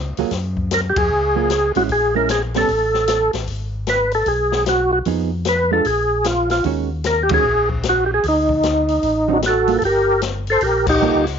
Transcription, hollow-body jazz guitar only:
0.19 F#3 A#3 F4 G#4
1.36 F#3 A#3 F4 G#4
1.76 G#3 C#4 E4
2.15 G#3 C#4 E4
2.56 G3 B3 C#4
5.06 F3 B3 D#4 G#4
5.71 G#3 D4 F4
6.65 D#3 G#3 C#4 F#4
7.31 D#3 G#3 C#4 F#4
9.28 D3 F#3 C4 D#4
9.68 G3 A#3 F4 A4
11.02 G3 A#3 F4 A4

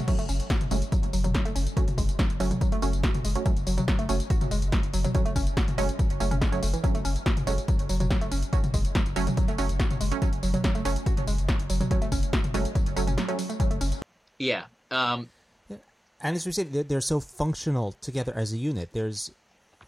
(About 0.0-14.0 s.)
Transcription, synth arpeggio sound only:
0.08 F#3
0.19 A3
0.29 C#4
0.50 F#4
0.71 G#3
0.92 F#3
1.13 F#3
1.24 F#3
1.34 F#3
1.45 A3
1.55 C#4
1.77 F#4
1.98 G#3
2.19 F#3
2.40 F#3
2.51 F#3
2.61 F#3
2.72 A3
2.82 C#4
3.04 F#4
3.25 G#3
3.46 F#3
3.67 F#3
3.78 F#3
3.88 F#3
3.99 A3
4.09 C#4
4.30 F#4
4.51 G#3
4.72 F#3
4.93 F#3
5.04 F#3
5.15 F#3
5.25 A3
5.36 C#4
5.57 F#4
5.78 G#3
5.99 F#3
6.20 A3
6.31 C#4
6.41 G#3
6.52 F#3
6.63 A3
6.74 E3
6.84 F#3
6.95 A3
7.05 C#4
7.26 F#4
7.47 G#3
7.68 F#3
7.89 F#3
8.00 F#3
8.10 F#3
8.21 A3
8.32 C#4
8.53 F#4
8.74 G#3
8.95 F#3
9.16 F#3
9.27 F#3
9.37 F#3
9.48 A3
9.58 C#4
9.80 F#4
10.01 G#3
10.22 F#3
10.43 F#3
10.54 F#3
10.64 F#3
10.75 A3
10.85 C#4
11.06 F#4
11.27 G#3
11.49 F#3
11.70 F#3
11.81 F#3
11.91 F#3
12.02 A3
12.12 C#4
12.33 F#4
12.54 G#3
12.75 F#3
12.96 F#3
13.07 C#4
13.17 F#3
13.28 F#3
13.39 F#3
13.49 A3
13.60 F#3
13.71 A3
13.81 C#4

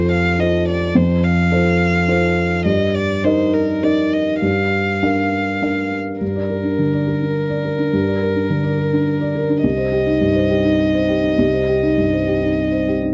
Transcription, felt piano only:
Already playing: F2 F4 A4 C5
0.39 F4 A4 C5
0.95 F2
1.51 F4 A4 C5
2.08 F4 A4 C5
2.65 G2
3.24 D#4 A#4 D#5
3.83 D#4 A#4 D#5
4.42 G2
5.02 D4 A#4 F5
5.62 D4 A#4 F5
6.21 G2
6.36 D5
6.50 A#4
6.64 D4
6.78 D3
6.93 D5
7.08 A#4
7.22 D4
7.49 D5
7.65 A#4
7.79 D4
7.93 G2
8.08 D5
8.21 A#4
8.36 D4
8.50 D3
8.64 D5
8.78 A#4
8.93 D4
9.21 D5
9.35 A#4
9.49 D4
9.64 C2
9.78 C5
9.92 G4
10.06 D#4
10.21 G2
10.35 C5
10.50 G4
10.65 D#4
10.94 C5
11.08 G4
11.24 D#4
11.38 C2
11.53 C5
11.68 G4
11.83 D#4
11.98 G2
12.12 C5
12.28 G4
12.42 D#4
12.72 C5
12.88 G4
13.02 D#4

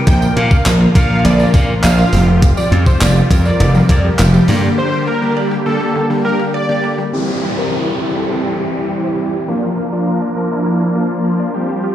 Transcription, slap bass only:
0.07 A#1
0.37 A#2
0.66 A#1
0.95 A#2
1.25 A#1
1.54 A#2
1.84 A#1
2.13 F1
2.72 F2
3.01 F1
3.31 F2
3.60 F1
3.89 F2
4.19 F1
4.48 G2

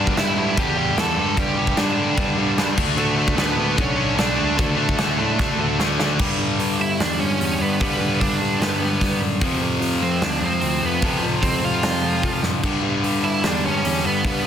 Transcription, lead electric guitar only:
Already playing: D4 D5
0.18 E4 E5
0.59 G4 G5
1.00 A4 A5
1.38 G4 G5
1.79 D4 D5
2.98 A3 A4
3.40 B3 B4
3.80 C#4 C#5
4.19 D4 D5
4.60 A3 A4
6.82 E4 E5
7.01 D4 D5
7.20 C#4 C#5
7.62 B3 B4
7.82 B3 B4
8.20 D4 D5
8.62 B3 B4
10.03 C4 C5
10.24 D4 D5
10.44 C4 C5
10.86 B3 B4
11.43 C4 C5
11.65 F4 F5
13.25 E4 E5
13.46 D4 D5
13.65 C#4 C#5
14.05 B3 B4
14.25 B3 B4

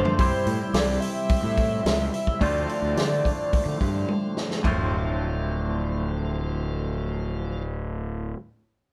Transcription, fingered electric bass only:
0.19 C2
0.46 A2
0.74 C2
1.43 A2
1.85 C#2
2.41 D2
2.82 D2
2.97 D3
3.66 D3
3.81 G2
4.65 D1

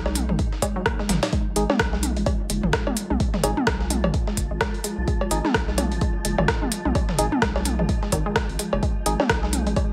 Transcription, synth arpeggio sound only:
0.06 G#3
0.29 G#3
0.62 G#3
0.76 F#3
0.86 A#3
0.99 G#3
1.09 F#3
1.23 D#4
1.33 G#3
1.56 G#3
1.70 G#3
1.93 G#3
2.17 G#3
2.26 G#3
2.50 G#3
2.73 G#3
2.87 G#3
3.10 G#3
3.34 G#3
3.44 G#3
3.67 G#3
3.90 G#3
4.04 G#3
4.27 G#3
4.51 G#3
4.61 G#3
4.84 G#3
5.07 G#3
5.21 G#3
5.45 G#3
5.68 G#3
5.78 G#3
6.01 G#3
6.25 G#3
6.38 G#3
6.62 G#3
6.85 G#3
6.95 G#3
7.19 G#3
7.42 G#3
7.56 G#3
7.79 G#3
8.03 G#3
8.12 D#3
8.26 G#3
8.36 G#3
8.59 G#3
8.73 G#3
8.83 G#3
9.06 G#3
9.20 G#3
9.43 G#3
9.67 G#3
9.76 G#3

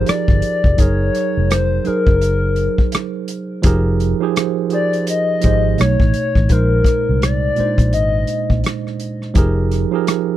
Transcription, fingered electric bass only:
0.29 G1
0.65 F1
0.80 F#1
1.37 F1
1.88 muted fingered electric bass stroke
2.07 F#1
3.65 F1
5.45 G#1
5.80 B1
6.01 A1
6.37 A1
6.51 A#1
7.09 C2
7.59 muted fingered electric bass stroke
7.79 A#1
7.94 G#1
8.51 A#1
9.37 F1

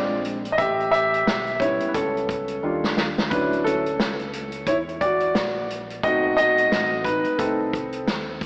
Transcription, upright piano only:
Already playing: G#3 C4 D4 F4 D5
0.52 D#5
0.58 G4 E5
0.91 G4 E5
1.60 G3 B3 C#4 E4 C#5
1.89 B4
1.94 C#4 A4
2.63 G3 D4 F4
3.30 F#3 C#4 D4 E4 B4
3.64 C#4 A4
4.67 E4 C#5
5.01 F#4 D5
6.03 A3 C4 D#4 F#4 D#5
6.37 F#4 D#5
7.05 D#4 B4
7.38 A3 C4 D#4 A4

